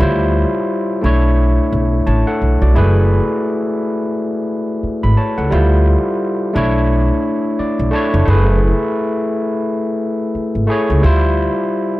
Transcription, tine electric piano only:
Already playing: G3 C#5
0.00 E4 F4 C5
1.01 A3 D4 E4
1.06 C#5
2.07 C#5 A5
2.27 A4 F#5
2.62 F#4 D5
2.74 G#3 E4 G#4
2.78 A3 B4
5.03 B5
5.17 C#5 A5
5.38 A4 F#5
5.50 G3 E4 F4
5.54 C5
6.53 A3 D4 E4
6.58 C#5
7.59 D5
7.91 A3 D4 E4 A5
7.95 C#5
8.26 A3 E4 G#4
8.30 B4
10.67 A3 E4 G#4
10.71 C#5
11.02 G3 E4 F4
11.06 C5

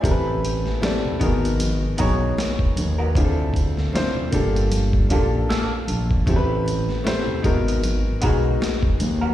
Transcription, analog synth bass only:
0.05 A1
1.22 G#1
2.01 B1
2.78 D#2
3.16 D2
4.33 G1
5.13 A#1
5.90 A#1
6.28 A1
7.45 G#1
8.24 B1
9.02 D#2

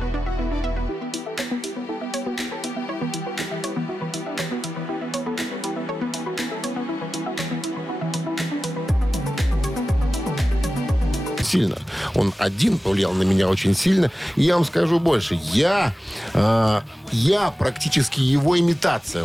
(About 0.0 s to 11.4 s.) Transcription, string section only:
Already playing: E3 G3 B3 F#4
0.89 E3 G3 B3 G4
4.89 C#4
8.89 A3 G4

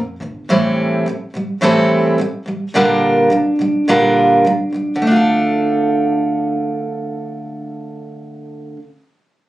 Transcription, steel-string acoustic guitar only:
Already playing: A#2 D3 A#3
0.20 A#2 D3 A#3
0.49 A2 E3 G3 C4 E4 A4
1.06 A2 E3 G3
1.34 A2 E3 G3
1.61 A2 E3 G3 C4 E4 A4
2.18 A2 E3 G3
2.46 A2 E3 G3
2.74 A#2 D3 G3 D4 F4 A#4
3.30 A#2 D3 G3
3.59 A#2 D3 G3
3.88 A#2 D3 G3 D4 F4 A#4
4.45 A#2 D3 G3
4.73 A#2 D3 G3
4.96 D3
5.02 A3
5.07 D4
5.11 F4
5.16 A4

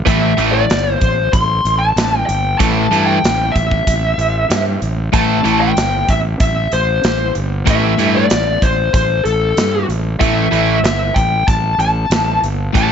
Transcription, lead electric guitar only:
0.06 E5
0.52 D5
1.00 C5
1.33 C6
1.79 A5
2.26 G5
2.58 A5
3.06 G5
3.52 E5
5.13 A5
5.61 G5
6.10 E5
6.41 E5
6.73 C5
7.70 E5
8.16 D5
8.63 C5
8.94 C5
9.25 A4
10.19 E5
10.84 E5
11.14 G5
11.48 A5
11.81 A5
12.77 A5

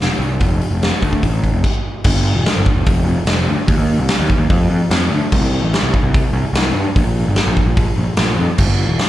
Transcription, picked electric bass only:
0.19 C2
0.40 F1
0.71 F1
1.02 D2
1.23 A1
1.52 F1
2.05 G1
2.14 G1
2.35 E1
2.57 G1
2.75 E1
2.87 F1
3.05 F1
3.25 F1
3.47 D2
3.67 D#2
3.77 D#2
3.99 C2
4.19 D#2
4.38 D#2
4.50 F2
4.70 F2
4.90 F2
5.11 D2
5.33 C2
5.41 C2
5.63 A1
5.83 C2
6.03 C2
6.33 C2
6.53 C2
6.74 G2
6.96 A#1
7.05 A#1
7.27 G1
7.47 A#1
7.66 A#1
7.98 A#1
8.18 A#1
8.38 F2
8.59 G1
8.68 G1
8.87 E1

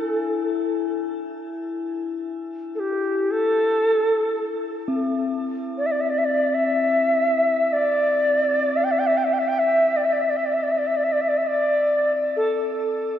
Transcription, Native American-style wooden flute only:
Already playing: A4
2.75 A4
2.80 G4
3.31 A4
5.78 D5
5.86 E5
5.91 D5
6.01 E5
6.10 D5
6.18 E5
6.25 D5
6.54 E5
7.73 D5
8.76 E5
8.84 G5
8.91 E5
8.99 G5
9.07 E5
9.17 G5
9.24 E5
9.33 G5
9.39 E5
9.48 G5
9.59 E5
9.96 D5
10.04 E5
10.13 D5
10.22 E5
10.30 D5
10.36 E5
10.45 D5
10.53 E5
10.63 D5
10.71 E5
10.78 D5
10.87 E5
10.96 D5
11.04 E5
11.12 D5
11.21 E5
11.28 D5
11.38 E5
11.47 D5
12.36 A4

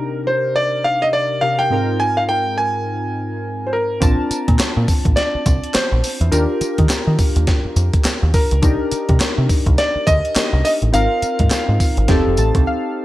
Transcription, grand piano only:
Already playing: A#4
0.27 C5
0.56 D5
0.84 F5
1.02 D#5
1.13 D5
1.41 F5
1.59 G5
2.00 G#5
2.17 F5
2.29 G5
2.58 G#5
3.67 C5
3.73 A#4
5.16 D5
5.74 C5
6.32 A#4
8.34 A#4
9.78 D5
10.07 D#5
10.65 D#5
10.94 F5

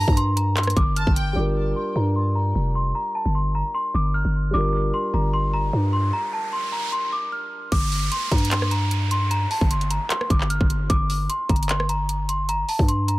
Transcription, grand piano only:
Already playing: G3 D4 F4 A#4
1.33 G3 D4
1.37 F4 A#4
4.51 G3 D4
4.55 F4 A#4

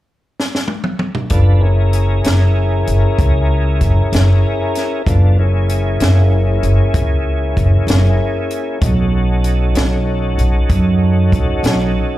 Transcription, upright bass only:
1.30 F#1
2.25 F#1
2.88 F#1
3.19 C#2
3.81 F#1
4.12 F#1
5.07 F#1
6.01 F#1
6.63 F#1
6.94 C#2
7.57 F#1
7.87 F#1
8.82 B1
9.76 B1
10.38 B1
10.70 F#2
11.32 B1
11.63 B1

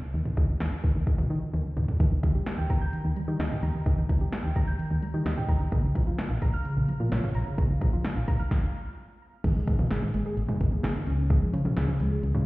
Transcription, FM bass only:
0.14 D#2
0.37 D#2
0.61 D#2
0.84 D#2
0.95 D#2
1.07 D#2
1.30 D#3
1.54 D#2
1.77 D#2
2.00 D#2
2.23 D#2
2.58 D#2
2.70 D#2
3.05 D#2
3.28 D#3
3.40 D#2
3.63 D#2
3.86 D#2
4.09 D#2
4.44 D#2
4.56 D#2
4.91 D#2
5.14 D#3
5.26 D#2
5.49 D#2
5.72 A#1
5.95 A#1
6.30 A#1
6.42 A#1
6.77 A#1
7.00 A#2
7.12 A#1
7.35 A#1
7.58 A#1
7.81 A#1
8.16 A#1
8.28 A#1
9.44 G#1
9.68 G#2
9.91 G#1
10.02 G#2
10.14 G#1
10.37 G#1
10.49 G#2
10.61 G#1
10.84 G#1
11.07 C#2
11.54 C#3
11.77 C#2
11.88 C#3
12.00 C#2
12.23 C#2
12.35 C#3

